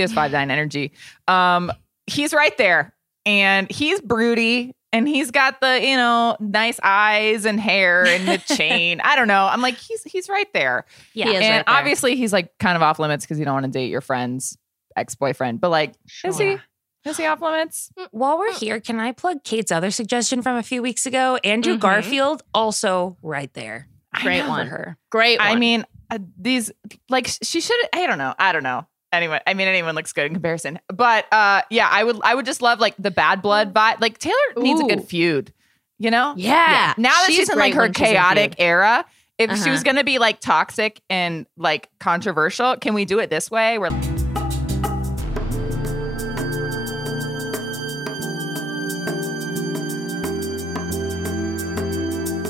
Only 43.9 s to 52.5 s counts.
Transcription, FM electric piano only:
43.90 44.13 G3 medium
43.90 44.13 B3 medium
43.90 44.14 D4 medium
43.90 44.14 E4 loud
44.35 44.65 G3 medium
44.35 44.65 B3 medium
44.35 44.65 D4 medium
44.35 44.66 E4 medium
44.69 45.16 G3 medium
44.69 45.16 B3 medium
44.69 45.17 D4 medium
44.69 45.17 G4 medium
45.49 46.32 A#2 medium
45.49 46.33 C4 medium
45.49 46.33 D4 medium
45.49 46.34 F4 medium
45.49 46.34 A4 medium
46.36 47.85 A#2 medium
46.36 47.85 C4 medium
46.36 47.86 D4 medium
46.36 47.86 F4 medium
46.36 47.87 A4 medium
48.19 49.02 D#3 medium
48.19 49.03 A#3 medium
48.19 49.03 D4 medium
48.19 49.04 F4 medium
48.19 49.04 G4 medium
49.06 49.52 D#3 medium
49.06 49.52 A#3 medium
49.06 49.53 D4 medium
49.06 49.53 F4 medium
49.06 49.53 G4 medium
49.55 50.20 D#3 medium
49.55 50.20 A#3 medium
49.55 50.20 D4 medium
49.55 50.21 F4 medium
49.55 50.21 G4 medium
50.23 50.87 F2 medium
50.23 50.87 A3 medium
50.23 50.88 C4 medium
50.23 50.88 E4 medium
50.23 50.88 G4 medium
50.89 51.72 F2 medium
50.89 51.72 A3 medium
50.89 51.73 C4 medium
50.89 51.73 E4 medium
50.89 51.74 G4 medium
51.75 52.49 F2 medium
51.75 52.49 A3 medium
51.75 52.49 C4 medium
51.75 52.49 E4 medium
51.79 52.49 G4 medium

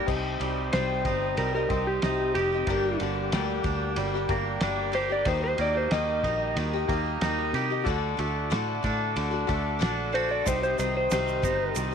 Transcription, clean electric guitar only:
0.09 1.71 C3 medium
0.42 0.73 G3 medium
0.74 1.38 G3 medium
1.06 2.02 D#4 medium
1.39 3.33 G3 medium
1.70 2.68 C4 medium
2.03 2.68 D#4 medium
2.35 4.95 G4 medium
2.68 4.30 G2 medium
3.01 4.63 D3 medium
3.33 3.97 G3 medium
3.66 4.62 D4 medium
3.98 5.26 G3 medium
4.30 5.28 A#3 medium
4.63 5.28 D4 medium
4.95 5.28 G4 medium
5.27 5.90 D#3 medium
5.59 6.87 A#3 medium
5.91 6.55 D#3 medium
6.24 7.21 D#4 medium
6.56 7.86 D#3 medium
6.89 7.86 A#3 medium
7.22 7.87 D#4 medium
7.55 7.87 G4 medium
7.87 8.50 D3 medium
8.20 9.47 A3 medium
8.51 9.15 D3 medium
8.84 9.81 D4 medium
9.17 10.46 D3 medium
9.49 10.46 A3 medium
9.82 10.46 D4 medium
10.15 10.47 F#4 medium
10.47 11.95 C3 medium
10.79 11.11 D#3 medium
11.13 11.76 D#3 medium
11.44 11.95 D#4 medium
11.77 11.95 D#3 medium

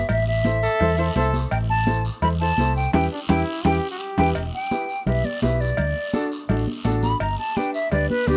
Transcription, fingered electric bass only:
0.09 0.66 A1 medium
0.81 1.09 E2 loud
1.16 1.44 C2 medium
1.52 2.09 A1 loud
2.22 2.51 E2 loud
2.58 2.86 C2 medium
2.94 3.07 E2 medium
3.29 3.42 E2 loud
3.65 3.78 E2 medium
4.19 4.32 E2 medium
4.36 4.50 E1 medium
5.07 5.21 B1 loud
5.43 5.71 B1 medium
5.79 5.93 D2 medium
6.49 6.64 A1 loud
6.85 7.14 A1 medium
7.21 7.35 G1 medium
7.92 8.06 D2 medium
8.27 8.37 D2 loud

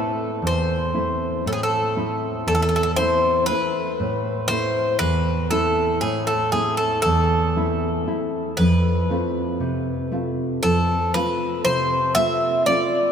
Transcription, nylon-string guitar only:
0.00 0.41 A2 medium
0.00 0.74 A3 medium
0.00 0.74 C4 soft
0.00 0.75 E4 medium
0.42 1.42 E2 medium
0.94 1.76 A3 medium
0.94 1.76 C4 soft
0.94 1.76 E4 medium
1.46 2.45 A2 medium
1.96 2.78 A3 soft
1.96 2.78 C4 soft
1.96 2.78 E4 medium
2.47 3.46 E2 medium
2.98 3.48 A3 medium
2.98 3.49 C4 soft
2.98 3.50 E4 medium
3.50 3.90 A3 soft
3.50 3.91 C4 soft
3.50 3.91 E4 medium
4.00 4.99 A2 medium
4.49 5.31 A3 medium
4.49 5.32 C4 soft
4.49 5.32 E4 medium
5.00 6.00 E2 medium
5.51 6.33 A3 medium
5.51 6.34 C4 soft
5.51 6.34 E4 medium
6.02 7.02 A2 medium
6.53 7.35 A3 soft
6.53 7.35 C4 soft
6.53 7.36 E4 medium
7.05 8.04 E2 medium
7.56 8.06 A3 soft
7.56 8.06 C4 soft
7.56 8.06 E4 medium
8.07 8.48 A3 soft
8.07 8.48 C4 soft
8.07 8.48 E4 medium
8.58 9.57 F2 medium
9.10 9.91 A3 soft
9.10 9.92 C4 soft
9.10 9.92 F4 medium
9.60 10.59 C3 medium
10.11 10.93 A3 medium
10.11 10.93 C4 medium
10.11 10.93 F4 medium
10.63 11.62 F2 medium
11.15 11.96 A3 medium
11.15 11.96 C4 soft
11.15 11.96 F4 medium
11.66 12.64 C3 medium
12.16 12.66 A3 medium
12.16 12.66 C4 soft
12.16 12.67 F4 medium
12.67 13.08 A3 soft
12.67 13.08 C4 soft
12.67 13.08 F4 medium

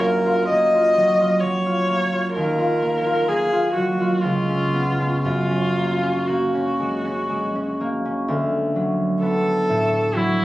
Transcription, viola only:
0.00 0.48 A#4 medium
0.49 1.42 D#5 medium
1.40 2.33 C#5 medium
2.34 3.30 A#4 medium
3.28 3.72 G#4 medium
3.73 4.22 F#4 soft
4.21 5.23 F4 medium
5.23 6.29 F4 medium
6.27 7.80 F#4 soft
9.22 10.18 A4 medium
10.17 10.44 E4 medium

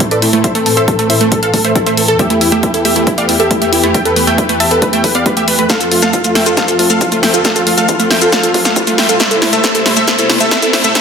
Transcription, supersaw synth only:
0.00 0.09 E4 medium
0.11 0.20 B4 medium
0.11 0.20 D5 medium
0.22 0.31 E4 medium
0.33 0.42 E4 medium
0.44 0.53 C5 medium
0.44 0.53 E5 loud
0.55 0.64 A4 medium
0.66 0.75 A4 medium
0.77 0.86 C5 medium
0.77 0.86 E5 medium
0.88 0.97 A4 medium
0.99 1.08 A4 medium
1.10 1.19 C5 medium
1.10 1.19 E5 medium
1.21 1.30 A4 medium
1.32 1.41 A4 medium
1.43 1.52 A4 medium
1.43 1.51 F5 medium
1.54 1.62 A4 medium
1.65 1.73 C5 medium
1.65 1.73 E5 medium
1.76 1.84 A4 medium
1.86 1.95 C5 medium
1.86 1.95 E5 medium
1.97 2.06 A4 medium
2.08 2.17 A4 medium
2.19 2.28 G4 medium
2.19 2.28 E5 loud
2.30 2.39 E4 medium
2.41 2.50 E4 medium
2.52 2.61 G4 medium
2.52 2.61 E5 medium
2.63 2.72 E4 medium
2.74 2.83 E4 medium
2.85 2.94 G4 medium
2.85 2.94 E5 medium
2.96 3.05 E4 medium
3.07 3.16 E4 medium
3.18 3.27 D5 medium
3.18 3.27 F5 medium
3.29 3.38 E4 medium
3.40 3.49 G4 medium
3.40 3.49 E5 medium
3.51 3.60 E4 medium
3.62 3.70 G4 medium
3.62 3.70 E5 medium
3.73 3.81 E4 medium
3.84 3.92 E4 medium
3.94 4.03 E5 medium
3.94 4.03 G5 medium
4.05 4.14 B4 medium
4.16 4.25 B4 medium
4.27 4.36 E5 medium
4.27 4.36 G5 medium
4.38 4.47 B4 medium
4.49 4.58 B4 medium
4.60 4.69 E5 medium
4.60 4.69 A5 medium
4.71 4.80 B4 medium
4.82 4.91 B4 medium
4.93 5.02 E5 medium
4.93 5.02 G5 medium
5.04 5.13 B4 medium
5.15 5.24 D5 medium
5.15 5.24 F5 medium
5.26 5.35 B4 medium
5.37 5.46 G4 medium
5.37 5.46 E5 medium
5.48 5.57 B4 medium
5.59 5.68 B4 medium
5.70 5.79 A4 medium
5.70 5.79 F5 medium
5.81 5.89 F4 medium
5.92 6.00 F4 medium
6.03 6.11 A4 medium
6.03 6.11 F5 medium
6.14 6.22 F4 medium
6.24 6.33 F4 medium
6.35 6.44 E5 medium
6.35 6.44 G5 medium
6.46 6.55 F4 medium
6.57 6.66 A4 medium
6.57 6.66 F5 medium
6.68 6.77 F4 medium
6.79 6.88 F4 medium
6.90 6.99 A4 medium
6.90 6.99 F5 medium
7.01 7.10 F4 medium
7.12 7.21 F4 medium
7.23 7.32 E5 medium
7.23 7.32 G5 medium
7.34 7.43 F4 medium
7.45 7.54 A4 medium
7.45 7.54 F5 medium
7.56 7.65 F4 medium
7.67 7.76 F4 medium
7.78 7.86 A4 medium
7.78 7.86 F5 medium
7.89 7.97 F4 medium
7.99 8.08 F4 medium
8.10 8.19 E5 medium
8.10 8.19 G5 medium
8.21 8.30 F4 medium
8.32 8.41 A4 medium
8.32 8.41 F5 medium
8.43 8.52 F4 medium
8.54 8.63 F4 medium
8.65 8.74 A4 medium
8.65 8.74 F5 medium
8.76 8.85 F4 medium
8.87 8.96 F4 medium
8.98 9.07 E5 medium
8.98 9.07 G5 medium
9.09 9.18 F4 medium
9.20 9.29 A4 medium
9.20 9.29 E5 loud
9.31 9.40 E4 medium
9.42 9.51 E4 medium
9.53 9.62 A4 medium
9.53 9.62 E5 medium
9.64 9.73 A4 medium
9.64 9.73 E5 loud
9.75 9.84 E4 medium
9.86 9.95 E4 medium
9.97 10.05 A4 medium
9.97 10.05 E5 loud
10.08 10.16 A4 medium
10.08 10.16 E5 loud
10.19 10.27 E4 medium
10.29 10.38 E4 medium
10.40 10.49 A4 medium
10.40 10.49 E5 loud
10.51 10.60 A4 medium
10.51 10.60 E5 medium
10.62 10.71 E4 medium
10.73 10.82 E4 medium
10.84 10.93 A4 medium
10.84 10.93 E5 medium
10.95 11.00 A4 medium
10.95 11.00 E5 loud

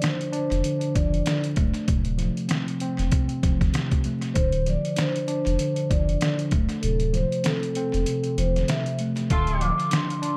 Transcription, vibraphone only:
0.04 0.31 C5 medium
0.34 0.92 C5 medium
0.95 1.41 D5 medium
4.34 4.63 C5 medium
4.69 4.96 D5 medium
5.01 5.26 C5 medium
5.27 5.86 C5 medium
5.90 6.36 D5 medium
6.82 7.10 A4 medium
7.14 7.42 C5 medium
7.44 7.72 A4 medium
7.74 8.33 A4 medium
8.38 8.66 C5 medium
8.69 8.96 E5 medium
9.32 9.59 C6 loud
9.61 9.89 D6 medium
9.95 10.22 C6 medium
10.24 10.36 C6 medium

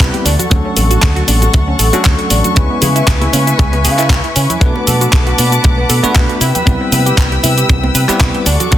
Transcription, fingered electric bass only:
0.25 0.35 D2 medium
0.51 0.61 D2 loud
0.77 0.95 A1 medium
1.03 1.22 D2 medium
1.28 1.47 A1 medium
1.54 1.73 D2 loud
1.79 1.89 A1 loud
2.06 2.15 D2 medium
2.30 2.40 A1 medium
2.57 2.66 C#2 loud
2.82 3.01 C#3 medium
3.07 3.26 C#2 medium
3.33 3.52 C#3 medium
3.59 3.86 C#2 loud
3.85 4.11 C#3 medium
4.09 4.20 C#2 loud
4.36 4.46 C#3 medium
4.61 4.71 B1 loud
4.87 5.06 B2 medium
5.13 5.32 B1 medium
5.38 5.57 B2 medium
5.64 5.83 B1 loud
5.89 5.99 B2 loud
6.03 muted fingered electric bass stroke soft
6.16 6.25 B1 medium
6.41 6.51 C3 medium
6.67 6.77 C2 loud
6.92 7.11 C3 medium
7.17 7.36 C2 medium
7.44 7.62 C3 medium
7.70 7.88 C2 loud
7.95 8.05 C3 loud
8.09 muted fingered electric bass stroke soft
8.20 8.30 C2 medium
8.46 8.56 D2 medium
8.72 8.77 D2 loud

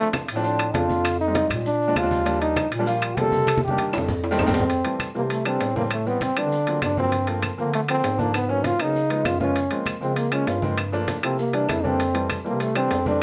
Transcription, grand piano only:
0.00 0.20 F3 medium
0.00 0.20 A3 medium
0.00 0.20 C4 medium
0.00 0.20 D4 medium
0.35 0.41 F3 medium
0.35 0.41 A3 medium
0.35 0.41 C4 medium
0.35 0.41 D4 loud
0.43 0.65 F3 medium
0.43 0.65 A3 medium
0.43 0.65 C4 medium
0.43 0.65 D4 medium
0.73 1.04 F3 medium
0.73 1.04 A3 medium
0.73 1.04 C4 medium
0.73 1.05 D4 medium
1.27 1.65 G3 medium
1.27 1.66 G#3 medium
1.27 1.66 C4 medium
1.27 1.66 D#4 medium
1.88 1.99 F3 medium
1.88 1.99 G#3 medium
1.88 1.99 C4 medium
1.88 1.99 D4 medium
2.02 2.19 F3 medium
2.02 2.19 G#3 medium
2.02 2.19 C4 medium
2.02 2.19 D4 loud
2.25 2.63 F3 medium
2.25 2.63 G3 medium
2.25 2.63 A#3 medium
2.25 2.63 D4 medium
2.79 2.84 F3 medium
2.79 2.85 G3 medium
2.79 2.85 A#3 medium
2.79 2.85 D4 medium
2.86 3.08 F3 medium
2.86 3.08 G3 medium
2.86 3.08 A#3 medium
2.86 3.08 F4 medium
3.17 3.47 F3 medium
3.17 3.48 G3 medium
3.17 3.48 A#3 medium
3.17 3.48 C4 medium
3.70 4.08 D#3 medium
3.70 4.08 G3 medium
3.70 4.08 A#3 medium
3.70 4.09 D4 medium
4.31 4.42 D#3 loud
4.31 4.42 G3 loud
4.31 4.42 A3 loud
4.31 4.42 C4 loud
4.46 4.62 D#3 loud
4.46 4.62 G3 medium
4.46 4.63 A3 loud
4.46 4.63 C4 loud
4.84 5.06 E3 medium
4.84 5.06 G3 medium
4.84 5.06 A3 medium
4.84 5.06 C4 medium
5.15 5.36 E3 medium
5.15 5.36 G3 medium
5.15 5.36 A3 medium
5.15 5.36 C4 medium
5.45 5.66 E3 medium
5.45 5.67 G3 medium
5.45 5.67 A3 medium
5.45 5.67 D4 medium
5.75 5.91 E3 medium
5.75 5.91 G3 medium
5.75 5.91 A3 medium
5.75 5.91 C4 medium
6.06 6.27 E3 medium
6.06 6.27 G3 medium
6.06 6.28 B3 medium
6.06 6.28 C4 medium
6.37 6.52 E3 medium
6.37 6.52 G3 medium
6.37 6.52 B3 medium
6.37 6.52 C4 medium
6.67 6.88 F3 medium
6.67 6.88 F#3 medium
6.67 6.89 A#3 medium
6.67 6.89 C4 medium
6.97 7.13 F3 medium
6.97 7.13 F#3 medium
6.97 7.13 A#3 medium
6.97 7.13 C4 medium
7.27 7.49 F3 medium
7.27 7.49 A3 medium
7.27 7.49 A#3 medium
7.27 7.49 C4 medium
7.58 7.79 F3 medium
7.58 7.79 A3 medium
7.58 7.79 A#3 medium
7.58 7.80 C4 medium
7.88 8.10 F3 medium
7.88 8.10 A3 medium
7.88 8.10 A#3 medium
7.88 8.10 C4 medium
8.18 8.34 F3 medium
8.18 8.34 A3 medium
8.18 8.34 A#3 medium
8.18 8.34 D4 medium
8.48 8.70 F#3 medium
8.48 8.70 A#3 medium
8.48 8.70 B3 medium
8.48 8.71 C#4 medium
8.79 8.94 F#3 medium
8.79 8.95 A#3 medium
8.79 8.95 B3 medium
8.79 8.95 C#4 medium
9.10 9.31 F3 medium
9.10 9.31 G#3 medium
9.10 9.32 B3 medium
9.10 9.32 D#4 medium
9.40 9.56 F3 medium
9.40 9.56 G#3 medium
9.40 9.56 B3 medium
9.40 9.56 F4 medium
9.71 9.92 F3 medium
9.71 9.92 G#3 medium
9.71 9.93 A#3 medium
9.71 9.93 C4 medium
10.01 10.22 F3 medium
10.01 10.23 G#3 medium
10.01 10.23 A#3 medium
10.01 10.23 C4 medium
10.31 10.53 F3 medium
10.31 10.53 G#3 medium
10.31 10.53 A#3 medium
10.31 10.53 C#4 medium
10.62 10.77 F3 medium
10.62 10.78 G#3 medium
10.62 10.78 A#3 medium
10.62 10.78 C4 medium
10.92 11.14 F3 medium
10.92 11.14 A3 medium
10.92 11.14 A#3 medium
10.92 11.14 D4 loud
11.22 11.38 F3 medium
11.22 11.38 A3 medium
11.22 11.38 A#3 medium
11.22 11.38 E4 medium
11.53 11.75 E3 medium
11.53 11.75 G3 medium
11.53 11.75 A#3 medium
11.53 11.75 D4 medium
11.83 11.99 E3 medium
11.83 11.99 G3 medium
11.83 11.99 A#3 medium
11.83 11.99 D4 medium
12.14 12.36 E3 medium
12.14 12.36 G3 medium
12.14 12.36 A3 medium
12.14 12.36 C4 medium
12.44 12.66 E3 medium
12.44 12.66 G3 medium
12.44 12.66 A3 medium
12.44 12.67 C4 medium
12.75 12.97 E3 medium
12.75 12.97 G3 medium
12.75 12.97 A3 medium
12.75 12.97 D4 medium
13.06 13.23 E3 medium
13.06 13.23 G3 medium
13.06 13.23 A3 medium
13.06 13.23 C4 medium

